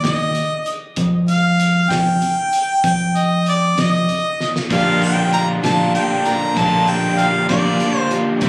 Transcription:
0.03 fingered electric bass D#2, harmonica D#5, kick, snare, closed hi-hat
0.35 closed hi-hat
0.66 closed hi-hat
0.96 fingered electric bass F2, kick, closed hi-hat
1.28 harmonica F5, closed hi-hat
1.60 closed hi-hat
1.90 fingered electric bass F2, harmonica G5, kick, snare, closed hi-hat
2.22 closed hi-hat
2.53 closed hi-hat
2.84 fingered electric bass F2, harmonica G5, kick, closed hi-hat
3.16 harmonica D#5, closed hi-hat
3.46 harmonica D5, closed hi-hat
3.78 fingered electric bass F2, harmonica D#5, snare, closed hi-hat
4.09 closed hi-hat
4.40 snare
4.56 snare
4.70 fingered electric bass A#1, steel-string acoustic guitar A#2 A#3 D4 F4 G4, overdriven electric guitar D3, tonewheel organ D4 F4 G4 A#4, harmonica F5, kick, closed hi-hat
5.02 steel-string acoustic guitar D4 F4 G4, harmonica G5, closed hi-hat
5.32 steel-string acoustic guitar A#3 D4 F4 G4, harmonica A#5, closed hi-hat
5.63 fingered electric bass A#1, steel-string acoustic guitar A#2 A#3 D4 F4 G4, overdriven electric guitar D3, harmonica A5, kick, snare, closed hi-hat
5.95 steel-string acoustic guitar A#3 D4 F4 G4, harmonica G5, closed hi-hat
6.25 steel-string acoustic guitar D4 F4 G4, harmonica A#5, closed hi-hat
6.56 fingered electric bass A#1, steel-string acoustic guitar A#2 A#3 D4 G4, overdriven electric guitar D3, harmonica A5, kick, closed hi-hat
6.60 steel-string acoustic guitar F4
6.88 steel-string acoustic guitar D4 F4 G4, harmonica G5, closed hi-hat
7.17 steel-string acoustic guitar A#3 D4 F4 G4, harmonica F5, closed hi-hat
7.49 fingered electric bass A#1, steel-string acoustic guitar A#2 A#3 D4 F4 G4, overdriven electric guitar D3, harmonica D5, kick, snare, closed hi-hat
7.79 steel-string acoustic guitar A#3 D4 F4 G4, closed hi-hat
7.99 harmonica C5
8.10 steel-string acoustic guitar D4 F4 G4, closed hi-hat
8.41 fingered electric bass C2, overdriven electric guitar C3 E3 G3, tonewheel organ E3 D4 G4 C5, steel-string acoustic guitar C4 E4 G4 D5, kick, closed hi-hat

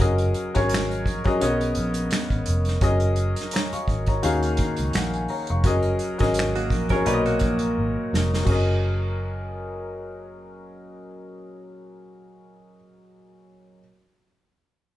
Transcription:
Already playing: grand piano F#5
0.00 fingered electric bass F#1, grand piano F#3 C#4 G#4 A#4 D#5, kick, closed hi-hat
0.18 closed hi-hat
0.34 closed hi-hat
0.54 fingered electric bass G#1, grand piano F#3 C#4 G#4 A#4 C#5, kick, closed hi-hat
0.69 closed hi-hat
0.74 finger snap, snare
0.91 closed hi-hat
1.06 fingered electric bass A#1, kick, closed hi-hat
1.24 grand piano F#3 C#4 G#4 A#4 D#5, kick, closed hi-hat
1.41 fingered electric bass B1, grand piano C#3 B3 A#4 C#5 D#5, closed hi-hat
1.61 closed hi-hat
1.75 fingered electric bass A#1, closed hi-hat
1.94 closed hi-hat
2.11 finger snap, snare, closed hi-hat
2.30 fingered electric bass G#1, kick, closed hi-hat
2.46 fingered electric bass F1, closed hi-hat
2.65 snare, closed hi-hat
2.81 fingered electric bass F#1, grand piano F#3 C#4 G#4 A#4 D#5, kick, closed hi-hat
3.00 closed hi-hat
3.16 closed hi-hat
3.36 snare, closed hi-hat
3.51 grand piano C#5 A#5, closed hi-hat
3.56 finger snap, snare
3.73 grand piano F5 C#6, muted fingered electric bass stroke, closed hi-hat
3.88 fingered electric bass G#1, kick, closed hi-hat
4.06 grand piano C#5 A#5, kick, closed hi-hat
4.23 fingered electric bass D#2, grand piano D#3 A#3 C#4 F#4 G#4 F5, closed hi-hat
4.43 closed hi-hat
4.57 muted fingered electric bass stroke, kick, closed hi-hat
4.77 fingered electric bass C#2, closed hi-hat
4.93 fingered electric bass A#1, grand piano A#4 F#5, finger snap, snare, closed hi-hat
5.14 grand piano G#5, closed hi-hat
5.28 grand piano C#5 A#5, open hi-hat
5.47 fingered electric bass F1, grand piano F5 C#6, closed hi-hat
5.64 fingered electric bass F#1, grand piano F#3 C#4 G#4 A#4 D#5, kick, closed hi-hat
5.83 closed hi-hat
5.99 closed hi-hat
6.18 fingered electric bass G#1, grand piano F#3 C#4 G#4 A#4 D#5, kick, snare, closed hi-hat
6.34 closed hi-hat
6.39 finger snap, snare
6.55 clean electric guitar A#3 F#4, closed hi-hat
6.70 fingered electric bass A#1, kick, closed hi-hat
6.89 grand piano F#3 C#4 G#4 A#4 C#5, clean electric guitar C#4 A#4, kick, closed hi-hat
7.05 fingered electric bass B1, grand piano A#2 F#3 A#4 C#5 D5, clean electric guitar D#4 B4, closed hi-hat
7.14 grand piano D#5
7.26 clean electric guitar A#3 F#4, closed hi-hat
7.39 fingered electric bass A#1, kick, closed hi-hat
7.59 closed hi-hat
7.78 fingered electric bass G#1
8.13 fingered electric bass F1, snare
8.34 snare
8.44 fingered electric bass F#1, grand piano F#3 C#4, kick, crash
8.48 grand piano G#4 A#4 D#5

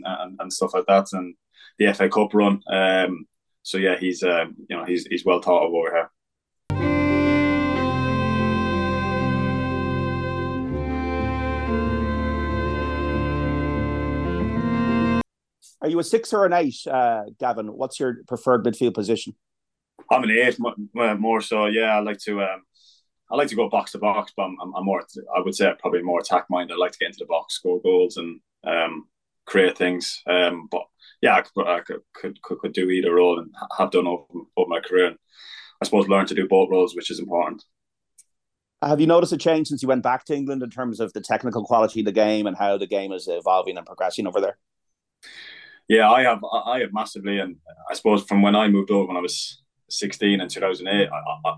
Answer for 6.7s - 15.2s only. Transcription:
Already playing: double bass G1, felt piano G2 D3 A#3 D4 G4
6.79 double bass F1, felt piano F2, string section G3 G4 C5, cello D4, viola C5
6.95 felt piano C4
7.10 felt piano F4 G4
7.26 felt piano C3
7.57 felt piano C4
7.73 cello C4, felt piano F4 G4
7.89 felt piano C3
8.07 cello A3
8.22 felt piano C4
8.38 felt piano F4 G4
8.54 felt piano C3
8.72 felt piano F2, cello G3
8.88 felt piano C4
9.04 felt piano F4 G4
9.21 felt piano C3
9.54 felt piano C4
9.71 felt piano F4 G4
9.87 felt piano C3
10.21 felt piano C4
10.37 felt piano F4 G4
10.54 felt piano C3
10.70 felt piano D2, double bass D2, cello C4, string section F4 A4 C5, viola C5
10.87 felt piano C4
11.03 felt piano F4 A4
11.19 felt piano A2
11.52 felt piano C4
11.67 cello A#3, felt piano F4 A4
11.84 felt piano A2
12.00 cello A3
12.17 felt piano C4
12.33 felt piano F4 A4
12.49 felt piano A2
12.64 felt piano D2, cello D3
12.81 felt piano C4
12.98 felt piano F4 A4
13.14 felt piano A2
13.44 felt piano C4
13.61 felt piano F4 A4
13.76 felt piano A2
14.07 felt piano C4
14.24 cello F3, felt piano F4 A4
14.40 felt piano A2, cello A3
14.54 double bass E1, felt piano E2, string section G3 E4 C5, cello A#3, viola C5
14.72 felt piano C4
14.87 felt piano E4 G4
15.01 felt piano E3

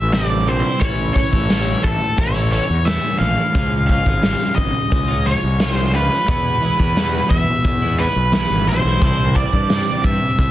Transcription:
Already playing: fingered electric bass A1, lead electric guitar E5
0.13 clean electric guitar C3 E3 G3 C4, lead electric guitar D5, snare, closed hi-hat
0.17 clean electric guitar E4
0.47 fingered electric bass A#1, clean electric guitar E3 G3 C4 E4, lead electric guitar C5, closed hi-hat
0.65 clean electric guitar G3 C4 E4
0.80 fingered electric bass A1, clean electric guitar A2 E3 A3 C#4, lead electric guitar C#5, kick, closed hi-hat
0.84 clean electric guitar E4
1.14 clean electric guitar E3 A3 C#4, lead electric guitar C#5, kick, closed hi-hat
1.19 clean electric guitar E4
1.32 fingered electric bass A1, clean electric guitar A3 C#4 E4, kick
1.49 clean electric guitar A2 E3 A3 C#4 E4, snare, closed hi-hat
1.83 fingered electric bass A1, lead electric guitar A4, kick, closed hi-hat
2.01 muted clean electric guitar stroke
2.17 fingered electric bass A1, lead electric guitar C#5, kick, closed hi-hat
2.35 clean electric guitar A3 C#4 E4
2.52 clean electric guitar E3 A3 C#4 E4, lead electric guitar C#5, closed hi-hat
2.69 fingered electric bass E2, muted clean electric guitar stroke
2.85 clean electric guitar A2 E3 A3 C#4, lead electric guitar E5, snare, closed hi-hat
3.19 fingered electric bass A#1, clean electric guitar E3 A3 C#4, lead electric guitar F5, closed hi-hat
3.38 clean electric guitar A3 C#4 E4
3.54 fingered electric bass C#2, clean electric guitar C#3 F3 G#3 C#4 F4, kick, closed hi-hat
3.87 clean electric guitar F3 G#3, lead electric guitar F5, kick, closed hi-hat
3.91 clean electric guitar C#4 F4
4.05 fingered electric bass G#1, clean electric guitar G#3 C#4 F4, kick
4.22 clean electric guitar C#3 F3 G#3 C#4 F4, snare, closed hi-hat
4.41 snare
4.55 fingered electric bass G#1, lead electric guitar D#5, kick, closed hi-hat
4.74 muted clean electric guitar stroke
4.92 fingered electric bass C#2, kick, closed hi-hat
5.08 clean electric guitar G#3 C#4 F4
5.25 clean electric guitar F3 G#3 C#4 F4, lead electric guitar C#5, closed hi-hat
5.43 fingered electric bass C2, muted clean electric guitar stroke
5.60 clean electric guitar F3 G#3 C#4 F4, snare, closed hi-hat
5.72 lead electric guitar C5
5.94 fingered electric bass C#2, clean electric guitar F3 G#3 C#4 F4, lead electric guitar B4, closed hi-hat
6.10 clean electric guitar G#3 C#4 F4
6.28 clean electric guitar E2 B2 E3 G#3 B3 E4, fingered electric bass E2, kick, closed hi-hat
6.61 clean electric guitar E3 G#3 B3 E4, closed hi-hat
6.79 fingered electric bass E2, clean electric guitar G#3 B3 E4, kick
6.96 clean electric guitar E2 B2 E3 G#3 B3 E4, snare, closed hi-hat
7.14 snare
7.30 fingered electric bass E2, lead electric guitar E5, kick, closed hi-hat
7.48 muted clean electric guitar stroke
7.64 fingered electric bass E2, kick, closed hi-hat
7.82 clean electric guitar E3 G#3 B3 E4
7.99 clean electric guitar E3 G#3 B3 E4, lead electric guitar B4, closed hi-hat
8.16 fingered electric bass B1, muted clean electric guitar stroke
8.32 clean electric guitar E2 B2 E3 G#3 E4, snare, closed hi-hat
8.50 fingered electric bass G#1
8.67 fingered electric bass A#1, clean electric guitar E3 G#3 E4, lead electric guitar C5, closed hi-hat
8.84 fingered electric bass B1, clean electric guitar E3 G#3 B3 E4
9.02 fingered electric bass C2, clean electric guitar C3 E3 G3 C4 E4, kick, closed hi-hat
9.36 clean electric guitar E3 G3 C4 E4, lead electric guitar D5, kick, closed hi-hat
9.52 fingered electric bass G2, clean electric guitar G3 C4 E4, kick
9.70 clean electric guitar C3 E3 G3 C4 E4, snare, closed hi-hat
10.04 fingered electric bass G2, lead electric guitar E5, kick, closed hi-hat
10.21 muted clean electric guitar stroke
10.38 fingered electric bass C2, kick, closed hi-hat

